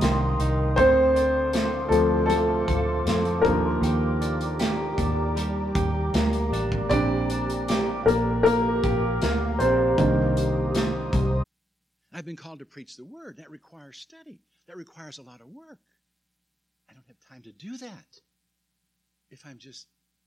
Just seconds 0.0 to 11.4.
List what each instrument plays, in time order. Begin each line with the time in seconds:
Already playing: clean electric guitar C3 G3 D#4 G4, upright piano D#3 A#3 D4, ambient pad A#4 G5 C6 D#6
0.01 fingered electric bass C2, clean electric guitar A#3, snare, closed hi-hat
0.39 fingered electric bass C2, clean electric guitar D#4, closed hi-hat
0.76 fingered electric bass D2, clean electric guitar D3 A4, upright piano C4 C5, ambient pad A4 F5 D6, kick, closed hi-hat
1.15 clean electric guitar D4, closed hi-hat
1.53 clean electric guitar A4, snare, closed hi-hat
1.89 fingered electric bass D2, upright piano F3 A3 C4 A4, clean electric guitar D4, closed hi-hat
2.26 upright piano A3 A4, closed hi-hat
2.30 clean electric guitar F3
2.68 fingered electric bass D2, clean electric guitar A4, kick, closed hi-hat
3.06 fingered electric bass F2, clean electric guitar C4, snare, closed hi-hat
3.25 closed hi-hat
3.42 fingered electric bass D#2, clean electric guitar D#3, upright piano F3 G3 A#3 D4 A#4, ambient pad G4 D5 A#5, kick
3.46 closed hi-hat
3.81 fingered electric bass D#2, clean electric guitar D#3 G4, closed hi-hat
4.21 clean electric guitar D4, closed hi-hat
4.41 closed hi-hat
4.59 clean electric guitar G4, snare, closed hi-hat
4.98 fingered electric bass D#2, clean electric guitar D4, kick, closed hi-hat
5.36 clean electric guitar G3, closed hi-hat
5.75 fingered electric bass D#2, clean electric guitar G4, kick, closed hi-hat
6.14 fingered electric bass D2, clean electric guitar A#3, snare, closed hi-hat
6.33 closed hi-hat
6.51 fingered electric bass A1, clean electric guitar D4, closed hi-hat
6.72 kick
6.89 fingered electric bass A#1, clean electric guitar A#2 G4, upright piano G3 C4 D4 D5, ambient pad G4 F5, kick, closed hi-hat
7.30 clean electric guitar D4, closed hi-hat
7.50 closed hi-hat
7.68 clean electric guitar G4, snare, closed hi-hat
8.06 fingered electric bass A#1, upright piano A#3 A#4, clean electric guitar D4, closed hi-hat
8.43 clean electric guitar F3, upright piano A#3 A#4, closed hi-hat
8.84 fingered electric bass A#1, clean electric guitar G4, kick, closed hi-hat
9.22 fingered electric bass D2, clean electric guitar A#3, snare, closed hi-hat
9.59 fingered electric bass A#1, upright piano C4 C5, clean electric guitar D4, closed hi-hat
9.98 fingered electric bass C2, upright piano D#3 A#3 D4, ambient pad C5 D#6, kick, closed hi-hat
10.37 closed hi-hat
10.75 snare, closed hi-hat
11.13 fingered electric bass C2, kick, closed hi-hat